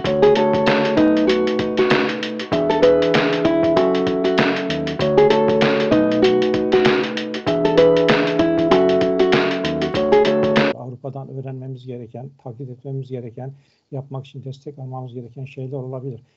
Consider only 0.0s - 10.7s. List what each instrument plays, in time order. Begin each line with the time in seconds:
0.04 fingered electric bass D2, tine electric piano D3 A3 F#4 C#5, kick, closed hi-hat
0.22 nylon-string guitar G#4, closed hi-hat
0.35 tine electric piano D3 A3 F#4 C#5, nylon-string guitar A4, closed hi-hat
0.53 kick, closed hi-hat
0.66 snare, closed hi-hat
0.85 closed hi-hat
0.96 fingered electric bass B1, tine electric piano B2 A3 D#4 B4, nylon-string guitar D#4, kick, closed hi-hat
1.17 closed hi-hat
1.27 nylon-string guitar F#4, closed hi-hat
1.47 closed hi-hat
1.59 kick, closed hi-hat
1.77 nylon-string guitar F#4, snare, closed hi-hat
1.90 snare, closed hi-hat
2.09 closed hi-hat
2.23 closed hi-hat
2.39 closed hi-hat
2.51 fingered electric bass E1, tine electric piano E3 D4 G#4 E5, kick, closed hi-hat
2.69 nylon-string guitar A4, closed hi-hat
2.82 tine electric piano E3 D4 G#4 E5, nylon-string guitar B4, closed hi-hat
3.02 closed hi-hat
3.14 snare, closed hi-hat
3.33 closed hi-hat
3.45 fingered electric bass E1, nylon-string guitar E4, kick, closed hi-hat
3.63 kick, closed hi-hat
3.76 fingered electric bass F#1, tine electric piano F#3 C#4 A4 E5, nylon-string guitar F#4, closed hi-hat
3.95 closed hi-hat
4.07 kick, closed hi-hat
4.24 nylon-string guitar F#4, closed hi-hat
4.38 snare, closed hi-hat
4.56 closed hi-hat
4.69 fingered electric bass D#2, closed hi-hat
4.87 closed hi-hat
4.99 fingered electric bass D2, tine electric piano D3 A3 F#4 C#5, kick, closed hi-hat
5.17 nylon-string guitar G#4, closed hi-hat
5.30 tine electric piano D3 A3 F#4 C#5, nylon-string guitar A4, closed hi-hat
5.48 kick, closed hi-hat
5.61 snare, closed hi-hat
5.80 closed hi-hat
5.90 fingered electric bass B1, tine electric piano B2 A3 D#4 B4, nylon-string guitar D#4, kick, closed hi-hat
6.11 closed hi-hat
6.22 nylon-string guitar F#4, closed hi-hat
6.42 closed hi-hat
6.54 kick, closed hi-hat
6.72 nylon-string guitar F#4, snare, closed hi-hat
6.85 snare, closed hi-hat
7.04 closed hi-hat
7.17 closed hi-hat
7.34 closed hi-hat
7.46 fingered electric bass E1, tine electric piano E3 D4 G#4 E5, kick, closed hi-hat
7.65 nylon-string guitar A4, closed hi-hat
7.77 tine electric piano E3 D4 G#4 E5, nylon-string guitar B4, closed hi-hat
7.97 closed hi-hat
8.08 snare, closed hi-hat
8.27 closed hi-hat
8.39 fingered electric bass E1, nylon-string guitar E4, kick, closed hi-hat
8.58 kick, closed hi-hat
8.70 fingered electric bass F#1, tine electric piano F#3 C#4 A4 E5, nylon-string guitar F#4, closed hi-hat
8.89 closed hi-hat
9.01 kick, closed hi-hat
9.19 nylon-string guitar F#4, closed hi-hat
9.32 snare, closed hi-hat
9.51 closed hi-hat
9.64 fingered electric bass D#2, closed hi-hat
9.81 closed hi-hat
9.94 fingered electric bass D2, tine electric piano D3 A3 F#4 C#5, kick, closed hi-hat
10.12 nylon-string guitar G#4, closed hi-hat
10.25 tine electric piano D3 A3 F#4 C#5, nylon-string guitar A4, closed hi-hat
10.43 kick, closed hi-hat
10.56 snare, closed hi-hat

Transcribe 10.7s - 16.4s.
Avrupa'dan öğrenmemiz gereken, taklit etmemiz gereken, yapmak için destek almamız gereken şeyler olabilir.